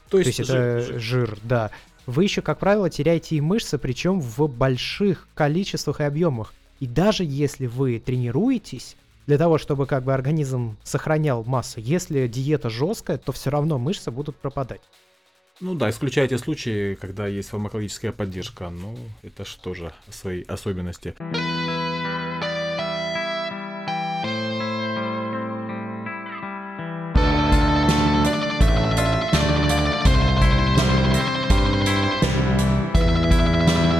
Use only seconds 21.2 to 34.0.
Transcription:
21.20 23.87 E3 soft
21.20 22.04 G3 soft
21.20 21.31 C4 soft
21.20 21.68 E4 soft
21.31 23.14 E2 soft
21.31 22.42 B4 soft
21.68 23.14 E4 soft
22.05 22.77 G3 soft
22.42 24.24 B3 soft
22.42 22.79 D5 medium
22.78 23.50 G3 soft
22.78 23.47 E5 medium
23.15 24.24 E4 soft
23.51 24.24 G3 soft
23.87 24.24 E3 soft
23.87 24.22 G5 medium
24.23 26.06 A2 soft
24.23 26.39 C5 medium
24.60 26.05 E4 soft
24.97 25.68 G3 soft
25.33 27.15 C4 soft
25.69 26.41 G3 soft
26.06 27.16 E4 soft
26.43 27.16 G3 soft
26.79 27.15 E3 soft
27.15 28.26 D2 medium
27.15 28.97 D3 medium
27.15 27.24 A4 medium
27.15 27.88 B4 medium
27.15 kick medium
27.15 crash medium
27.24 27.31 A4 soft
27.32 27.39 A4 medium
27.39 27.47 A4 medium
27.47 27.53 A4 medium
27.52 28.96 F4 medium
27.52 27.61 A4 soft
27.52 kick medium
27.52 closed hi-hat medium
27.62 27.69 A4 medium
27.69 27.76 A4 medium
27.76 27.84 A4 medium
27.84 28.59 A3 medium
27.84 27.91 A4 medium
27.88 27.99 A4 medium
27.88 snare medium
27.88 closed hi-hat medium
27.99 28.07 A4 soft
28.08 28.14 A4 medium
28.14 28.22 A4 soft
28.24 30.06 D4 medium
28.24 28.96 D5 medium
28.24 28.34 D5 medium
28.24 closed hi-hat soft
28.34 28.42 D5 medium
28.43 28.51 D5 medium
28.51 28.59 D5 medium
28.61 29.16 A1 medium
28.61 29.32 A3 medium
28.61 28.68 E5 medium
28.61 kick medium
28.61 closed hi-hat medium
28.69 28.76 E5 medium
28.77 28.84 E5 medium
28.84 28.92 E5 medium
28.92 28.98 E5 medium
28.97 30.06 F4 medium
28.97 29.70 D5 medium
28.97 29.06 E5 medium
28.97 closed hi-hat medium
29.06 29.13 E5 medium
29.14 29.21 E5 medium
29.22 29.29 E5 medium
29.29 29.88 D2 medium
29.29 29.37 E5 medium
29.29 snare medium
29.29 closed hi-hat medium
29.33 30.06 A3 medium
29.33 29.40 D5 medium
29.41 29.48 D5 medium
29.50 29.57 D5 medium
29.57 29.63 D5 medium
29.64 29.71 D5 medium
29.69 30.06 D3 medium
29.69 29.78 D5 medium
29.69 30.42 F5 medium
29.69 closed hi-hat medium
29.79 29.86 D5 medium
29.86 29.93 D5 medium
29.93 30.01 D5 medium
30.02 31.16 C2 medium
30.02 31.87 C3 medium
30.02 30.06 D5 medium
30.02 kick medium
30.02 closed hi-hat medium
30.07 30.14 C5 medium
30.15 30.22 C5 medium
30.22 30.28 C5 medium
30.29 30.36 C5 medium
30.38 30.44 C5 medium
30.38 kick medium
30.38 closed hi-hat medium
30.42 31.86 E4 medium
30.42 30.52 C5 medium
30.52 30.59 C5 medium
30.59 30.67 C5 medium
30.68 30.75 C5 medium
30.75 31.50 G3 medium
30.75 30.82 C5 medium
30.75 31.51 E5 medium
30.75 snare medium
30.75 closed hi-hat medium
30.82 30.90 C5 medium
30.90 30.98 C5 medium
30.98 31.05 C5 medium
31.06 31.12 C5 medium
31.12 32.95 C4 medium
31.12 31.20 C5 medium
31.12 closed hi-hat medium
31.21 31.27 C5 medium
31.28 31.35 C5 medium
31.35 31.43 C5 medium
31.44 31.51 C5 medium
31.50 32.05 G2 medium
31.50 32.22 G3 medium
31.50 31.58 C5 medium
31.50 32.23 G5 medium
31.50 kick medium
31.50 closed hi-hat medium
31.59 31.66 C5 medium
31.66 31.74 C5 medium
31.74 31.81 C5 medium
31.82 31.89 C5 medium
31.86 33.30 E4 medium
31.86 31.97 C5 medium
31.86 closed hi-hat medium
31.97 32.03 C5 medium
32.03 32.11 C5 medium
32.12 32.20 C5 soft
32.22 32.78 C2 medium
32.22 33.67 G3 medium
32.22 32.95 C5 medium
32.22 snare loud
32.22 closed hi-hat medium
32.58 34.00 E3 medium
32.58 closed hi-hat medium
32.95 34.00 E2 medium
32.95 33.67 B4 medium
32.95 33.01 E5 medium
32.95 kick medium
32.95 closed hi-hat medium
33.01 33.08 E5 medium
33.09 33.16 E5 medium
33.16 33.24 E5 medium
33.24 33.31 E5 medium
33.31 34.00 E4 medium
33.31 33.38 E5 medium
33.31 kick medium
33.31 closed hi-hat medium
33.40 33.46 E5 medium
33.47 33.54 E5 medium
33.54 33.60 E5 medium
33.61 33.68 E5 medium
33.67 34.00 G3 medium
33.67 33.76 E5 medium
33.67 snare medium
33.67 closed hi-hat medium
33.77 33.84 E5 medium
33.85 33.91 E5 medium
33.91 33.99 E5 medium

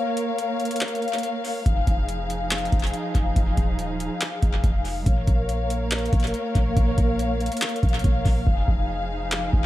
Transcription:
0.00 1.63 A#3 medium
0.00 1.63 A#4 medium
0.00 1.63 C#5 medium
0.00 5.02 F5 medium
0.17 closed hi-hat medium
0.38 closed hi-hat medium
0.60 closed hi-hat soft
0.65 closed hi-hat medium
0.71 closed hi-hat medium
0.76 closed hi-hat medium
0.81 clap loud
0.81 closed hi-hat medium
0.88 closed hi-hat medium
0.95 closed hi-hat medium
1.02 closed hi-hat soft
1.08 closed hi-hat soft
1.13 closed hi-hat medium
1.18 closed hi-hat medium
1.23 closed hi-hat medium
1.45 open hi-hat medium
1.66 1.86 F1 loud
1.66 5.03 F3 medium
1.66 5.03 D#4 medium
1.66 5.03 G#4 medium
1.66 kick loud
1.66 closed hi-hat medium
1.87 2.69 F1 loud
1.87 kick medium
1.87 closed hi-hat medium
2.09 closed hi-hat medium
2.30 closed hi-hat medium
2.51 clap loud
2.51 closed hi-hat soft
2.58 closed hi-hat medium
2.65 closed hi-hat medium
2.72 2.93 F1 loud
2.72 kick loud
2.72 closed hi-hat medium
2.79 closed hi-hat medium
2.84 closed hi-hat medium
2.87 closed hi-hat medium
2.94 closed hi-hat medium
3.15 3.35 F1 loud
3.15 kick medium
3.15 closed hi-hat medium
3.36 3.57 F1 loud
3.36 kick loud
3.36 closed hi-hat medium
3.57 4.09 D#1 loud
3.57 kick medium
3.57 closed hi-hat medium
3.79 closed hi-hat medium
4.00 closed hi-hat medium
4.21 clap loud
4.21 closed hi-hat medium
4.42 4.63 F1 loud
4.42 kick loud
4.42 closed hi-hat medium
4.64 5.05 F1 loud
4.64 kick loud
4.64 closed hi-hat medium
4.85 open hi-hat medium
5.06 5.27 A#1 loud
5.06 8.43 A#3 medium
5.06 8.43 A#4 medium
5.06 8.43 C#5 medium
5.06 9.65 F5 medium
5.06 kick loud
5.06 closed hi-hat medium
5.27 6.09 A#1 loud
5.27 kick medium
5.27 closed hi-hat medium
5.49 closed hi-hat medium
5.70 closed hi-hat medium
5.91 clap loud
5.91 closed hi-hat soft
5.99 closed hi-hat medium
6.06 closed hi-hat medium
6.13 6.33 A#1 loud
6.13 kick loud
6.13 closed hi-hat medium
6.20 closed hi-hat medium
6.24 closed hi-hat medium
6.27 closed hi-hat medium
6.34 closed hi-hat medium
6.55 6.76 A#1 loud
6.55 kick medium
6.55 closed hi-hat medium
6.77 6.97 A#1 loud
6.77 kick loud
6.77 closed hi-hat medium
6.98 7.50 A#1 loud
6.98 kick medium
6.98 closed hi-hat medium
7.19 closed hi-hat medium
7.41 closed hi-hat soft
7.46 closed hi-hat medium
7.52 closed hi-hat medium
7.57 closed hi-hat medium
7.62 clap loud
7.62 closed hi-hat medium
7.69 closed hi-hat medium
7.76 closed hi-hat medium
7.83 8.03 A#1 loud
7.83 kick loud
7.83 closed hi-hat soft
7.89 closed hi-hat soft
7.94 closed hi-hat medium
7.99 closed hi-hat medium
8.04 8.25 A#1 loud
8.04 kick loud
8.04 closed hi-hat medium
8.25 8.46 A#1 loud
8.25 kick medium
8.25 open hi-hat medium
8.47 8.67 F1 loud
8.47 9.65 F3 medium
8.47 9.65 D#4 medium
8.47 9.65 G#4 medium
8.47 kick loud
8.68 9.50 F1 loud
8.68 kick medium
9.32 clap loud
9.53 9.65 F1 loud
9.53 kick loud

